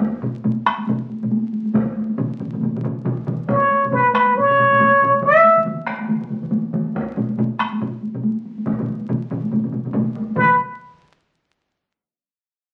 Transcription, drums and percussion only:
0.00 taiko, taiko high
0.22 taiko low-mid, taiko high
0.44 taiko low-mid, taiko high
0.66 taiko rim, taiko high
0.78 taiko high
0.87 taiko low-mid, taiko high
1.10 taiko high
1.23 taiko low-mid, taiko high
1.32 taiko high
1.53 taiko high
1.65 taiko high
1.74 taiko, taiko low-mid, taiko mid, taiko high
1.96 taiko high
2.09 taiko high
2.18 taiko low-mid, taiko mid, taiko high
2.40 taiko low-mid, taiko mid, taiko high
2.53 taiko low-mid, taiko mid, taiko high
2.61 taiko low-mid, taiko mid, taiko high
2.75 taiko low-mid, taiko mid
2.83 taiko low-mid, taiko mid, taiko high
2.97 taiko high
3.05 taiko, taiko low-mid, taiko mid, taiko high
3.27 taiko, taiko low-mid, taiko mid, taiko high
3.49 taiko, taiko low-mid, taiko high
3.70 taiko high
3.83 taiko low-mid, taiko high
3.91 taiko low-mid, taiko high
4.13 taiko rim, taiko high
4.26 taiko high
4.35 taiko low-mid, taiko high
4.49 taiko low-mid
4.57 taiko low-mid, taiko high
4.70 taiko low-mid, taiko high
4.79 taiko low-mid, taiko high
5.02 taiko low-mid
5.14 taiko high
5.22 taiko, taiko mid, taiko high
5.44 taiko high
5.56 taiko mid, taiko high
5.65 taiko mid, taiko high
5.86 taiko rim, taiko high
6.00 taiko high
6.09 taiko mid, taiko high
6.21 taiko mid
6.30 taiko mid, taiko high
6.43 taiko mid, taiko high
6.51 taiko mid, taiko high
6.73 taiko mid, taiko high
6.86 taiko high
6.95 taiko, taiko high
7.17 taiko low-mid, taiko high
7.29 taiko high
7.38 taiko low-mid, taiko high
7.60 taiko rim, taiko high
7.73 taiko high
7.80 taiko low-mid, taiko high
8.02 taiko high
8.15 taiko low-mid, taiko high
8.23 taiko high
8.45 taiko high
8.58 taiko high
8.66 taiko, taiko low-mid, taiko mid, taiko high
8.79 taiko low-mid, taiko mid
8.88 taiko high
9.01 taiko high
9.09 taiko low-mid, taiko mid, taiko high
9.31 taiko low-mid, taiko mid, taiko high
9.43 taiko high
9.52 taiko low-mid, taiko mid, taiko high
9.64 taiko low-mid, taiko mid
9.72 taiko low-mid, taiko mid, taiko high
9.85 taiko low-mid, taiko mid, taiko high
9.93 taiko, taiko low-mid, taiko mid, taiko high
10.16 taiko, taiko high
10.30 taiko high
10.36 taiko, taiko low-mid, taiko mid, taiko high

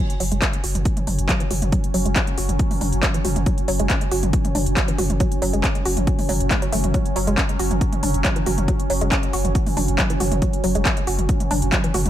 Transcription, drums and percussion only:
0.10 closed hi-hat
0.20 open hi-hat
0.32 closed hi-hat
0.42 kick, clap, closed hi-hat
0.53 closed hi-hat
0.64 open hi-hat
0.75 closed hi-hat, mid tom
0.85 kick, closed hi-hat
0.97 closed hi-hat, mid tom
1.07 mid tom, open hi-hat
1.19 closed hi-hat
1.29 kick, clap, closed hi-hat
1.40 closed hi-hat
1.51 mid tom, open hi-hat
1.62 closed hi-hat, mid tom
1.72 kick, closed hi-hat
1.84 closed hi-hat
1.94 open hi-hat
2.06 closed hi-hat
2.16 kick, clap, closed hi-hat
2.27 closed hi-hat
2.38 open hi-hat
2.49 closed hi-hat, mid tom
2.59 kick, closed hi-hat
2.71 mid tom, open hi-hat
2.81 mid tom, open hi-hat
2.93 closed hi-hat
3.03 kick, clap, closed hi-hat
3.14 closed hi-hat
3.25 mid tom, open hi-hat
3.36 closed hi-hat, mid tom
3.46 kick, closed hi-hat
3.58 closed hi-hat
3.68 open hi-hat
3.79 closed hi-hat
3.90 kick, clap, closed hi-hat
4.01 closed hi-hat
4.11 open hi-hat
4.23 closed hi-hat, mid tom
4.33 kick, closed hi-hat
4.45 closed hi-hat, mid tom
4.55 mid tom, open hi-hat
4.66 closed hi-hat
4.77 kick, clap, closed hi-hat
4.88 closed hi-hat
4.98 mid tom, open hi-hat
5.10 closed hi-hat, mid tom
5.20 kick, closed hi-hat
5.32 closed hi-hat
5.42 open hi-hat
5.53 closed hi-hat
5.64 kick, clap, closed hi-hat
5.75 closed hi-hat
5.85 open hi-hat
5.97 closed hi-hat, mid tom
6.07 kick, closed hi-hat
6.19 mid tom, open hi-hat
6.29 mid tom, open hi-hat
6.40 closed hi-hat
6.51 kick, clap, closed hi-hat
6.62 closed hi-hat
6.72 mid tom, open hi-hat
6.84 closed hi-hat, mid tom
6.94 kick, closed hi-hat
7.06 closed hi-hat
7.16 open hi-hat
7.27 closed hi-hat
7.38 kick, clap, closed hi-hat
7.49 closed hi-hat
7.59 open hi-hat
7.71 closed hi-hat, mid tom
7.81 kick, closed hi-hat
7.93 closed hi-hat, mid tom
8.03 mid tom, open hi-hat
8.14 closed hi-hat
8.25 kick, clap, closed hi-hat
8.36 closed hi-hat
8.46 mid tom, open hi-hat
8.58 closed hi-hat, mid tom
8.68 kick, closed hi-hat
8.80 closed hi-hat
8.90 open hi-hat
9.01 closed hi-hat
9.12 kick, clap, closed hi-hat
9.23 closed hi-hat
9.33 open hi-hat
9.45 closed hi-hat, mid tom
9.55 kick, closed hi-hat
9.66 mid tom, open hi-hat
9.77 mid tom, open hi-hat
9.88 closed hi-hat
9.99 kick, clap, closed hi-hat
10.10 closed hi-hat
10.20 mid tom, open hi-hat
10.32 closed hi-hat, mid tom
10.42 kick, closed hi-hat
10.53 closed hi-hat
10.64 open hi-hat
10.75 closed hi-hat
10.85 kick, clap, closed hi-hat
10.97 closed hi-hat
11.07 open hi-hat
11.19 closed hi-hat, mid tom
11.29 kick, closed hi-hat
11.40 closed hi-hat, mid tom
11.51 mid tom, open hi-hat
11.62 closed hi-hat
11.72 kick, clap, closed hi-hat
11.84 closed hi-hat
11.94 mid tom, open hi-hat
12.06 closed hi-hat, mid tom

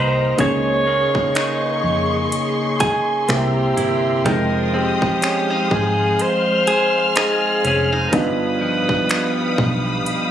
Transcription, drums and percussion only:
0.38 kick, closed hi-hat
1.15 kick
1.35 finger snap, closed hi-hat
2.32 closed hi-hat
2.80 kick, closed hi-hat
3.29 finger snap, closed hi-hat
3.78 closed hi-hat
4.26 kick, closed hi-hat
5.02 kick
5.22 finger snap, closed hi-hat
5.71 kick
6.19 closed hi-hat
6.67 closed hi-hat
7.16 finger snap, closed hi-hat
7.65 closed hi-hat
8.13 kick, closed hi-hat
8.89 kick
9.09 finger snap, closed hi-hat
9.58 kick
10.06 closed hi-hat

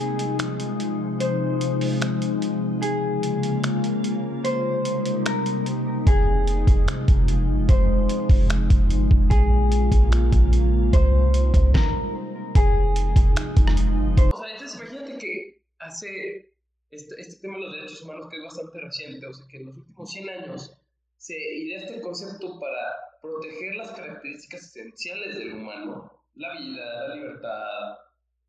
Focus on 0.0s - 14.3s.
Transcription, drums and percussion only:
0.19 closed hi-hat
0.39 finger snap, closed hi-hat
0.60 closed hi-hat
0.80 closed hi-hat
1.20 closed hi-hat
1.61 closed hi-hat
1.81 open hi-hat
2.02 finger snap, closed hi-hat
2.22 closed hi-hat
2.42 closed hi-hat
2.83 closed hi-hat
3.23 closed hi-hat
3.43 closed hi-hat
3.64 finger snap, closed hi-hat
3.84 closed hi-hat
4.04 closed hi-hat
4.45 closed hi-hat
4.85 closed hi-hat
5.06 closed hi-hat
5.26 finger snap, closed hi-hat
5.46 closed hi-hat
5.66 closed hi-hat
6.07 kick, closed hi-hat
6.47 closed hi-hat
6.67 kick, closed hi-hat
6.88 finger snap, closed hi-hat
7.08 kick, closed hi-hat
7.28 closed hi-hat
7.69 kick, closed hi-hat
8.09 closed hi-hat
8.29 kick, open hi-hat
8.50 finger snap, closed hi-hat
8.70 kick, closed hi-hat
8.90 closed hi-hat
9.11 kick
9.31 kick, closed hi-hat
9.72 closed hi-hat
9.92 kick, closed hi-hat
10.12 finger snap, closed hi-hat
10.32 kick, closed hi-hat
10.53 closed hi-hat
10.93 kick, closed hi-hat
11.34 closed hi-hat
11.54 kick, closed hi-hat
11.74 kick, snare
12.55 kick, closed hi-hat
12.96 closed hi-hat
13.16 kick, closed hi-hat
13.36 finger snap, closed hi-hat
13.57 kick, closed hi-hat
13.67 cross-stick
13.77 closed hi-hat
14.17 kick, closed hi-hat

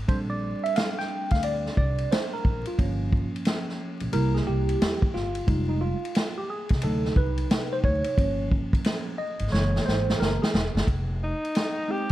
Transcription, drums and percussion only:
0.09 kick, ride
0.66 ride
0.76 snare, hi-hat pedal, ride
1.00 snare
1.30 kick, snare, ride
1.43 ride
1.66 snare
1.77 kick
1.98 ride
2.12 snare, hi-hat pedal, ride
2.45 kick
2.65 ride
2.79 kick, ride
3.12 kick
3.36 ride
3.45 snare, hi-hat pedal, ride
3.69 snare
4.00 ride
4.13 ride
4.36 snare
4.69 ride
4.82 snare, hi-hat pedal, ride
5.02 kick
5.16 snare
5.35 ride
5.48 kick, ride
6.05 ride
6.15 snare, hi-hat pedal, ride
6.69 kick, snare, ride
6.82 ride
7.05 snare
7.16 kick
7.38 ride
7.51 snare, hi-hat pedal, ride
7.84 kick
8.04 ride
8.18 kick, ride
8.51 kick
8.73 kick, ride
8.84 snare, hi-hat pedal, ride
9.39 ride
9.54 snare
9.76 snare
9.88 snare
10.10 snare
10.22 snare
10.43 snare
10.55 snare
10.77 snare
10.87 kick, ride
11.45 ride
11.55 snare, hi-hat pedal, ride

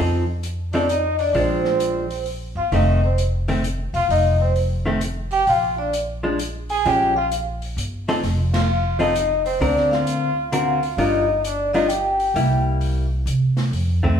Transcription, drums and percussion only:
0.43 closed hi-hat
0.73 open hi-hat
0.89 closed hi-hat
1.19 open hi-hat
1.34 open hi-hat
1.65 snare
1.80 closed hi-hat
2.10 open hi-hat
2.26 open hi-hat
2.72 open hi-hat
3.18 closed hi-hat
3.48 open hi-hat
3.64 closed hi-hat
3.94 open hi-hat
4.10 open hi-hat
4.56 open hi-hat
5.01 closed hi-hat
5.31 open hi-hat
5.47 open hi-hat
5.93 closed hi-hat
6.39 closed hi-hat
6.69 open hi-hat
6.85 open hi-hat
7.32 closed hi-hat
7.62 open hi-hat
7.78 closed hi-hat
8.08 snare, open hi-hat
8.23 snare, open hi-hat
8.54 snare, ride
9.00 open hi-hat
9.16 closed hi-hat
9.46 open hi-hat
9.61 open hi-hat
9.77 snare
9.92 snare
10.07 closed hi-hat
10.53 closed hi-hat
10.83 open hi-hat
10.98 open hi-hat
11.44 closed hi-hat
11.74 open hi-hat
11.89 closed hi-hat
12.20 open hi-hat
12.36 open hi-hat
12.81 open hi-hat
13.27 closed hi-hat
13.57 snare, open hi-hat
13.73 open hi-hat
14.03 kick

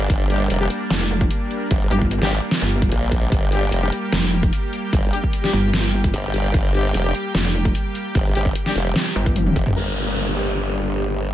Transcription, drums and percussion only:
0.10 kick, closed hi-hat
0.20 shaker
0.30 closed hi-hat
0.50 closed hi-hat
0.70 closed hi-hat
0.90 snare, closed hi-hat
1.11 shaker
1.21 kick, closed hi-hat
1.31 closed hi-hat
1.51 closed hi-hat
1.71 kick, closed hi-hat
1.81 shaker
1.91 closed hi-hat
2.02 kick
2.11 closed hi-hat
2.22 snare
2.31 closed hi-hat
2.51 snare, closed hi-hat, shaker
2.72 shaker
2.82 kick, closed hi-hat
2.92 closed hi-hat
3.12 kick, closed hi-hat
3.32 kick, closed hi-hat
3.42 shaker
3.52 closed hi-hat
3.72 closed hi-hat
3.92 closed hi-hat
4.12 snare, closed hi-hat
4.33 shaker
4.43 kick, closed hi-hat
4.53 closed hi-hat
4.73 closed hi-hat
4.93 kick, closed hi-hat
5.04 shaker
5.13 closed hi-hat
5.24 kick
5.33 closed hi-hat
5.44 snare
5.53 closed hi-hat
5.74 snare, closed hi-hat, shaker
5.94 shaker
6.04 kick, closed hi-hat
6.14 closed hi-hat
6.34 closed hi-hat
6.54 kick, closed hi-hat
6.65 shaker
6.74 closed hi-hat
6.94 closed hi-hat
7.15 closed hi-hat
7.35 snare, closed hi-hat
7.55 shaker
7.65 kick, closed hi-hat
7.75 closed hi-hat
7.95 closed hi-hat
8.15 kick, closed hi-hat
8.26 shaker
8.35 closed hi-hat
8.46 kick
8.55 closed hi-hat
8.66 snare
8.76 closed hi-hat
8.96 snare, closed hi-hat, shaker
9.16 shaker
9.26 kick, closed hi-hat
9.36 closed hi-hat, high tom
9.47 high tom
9.56 kick, closed hi-hat
9.67 mid tom
9.76 crash

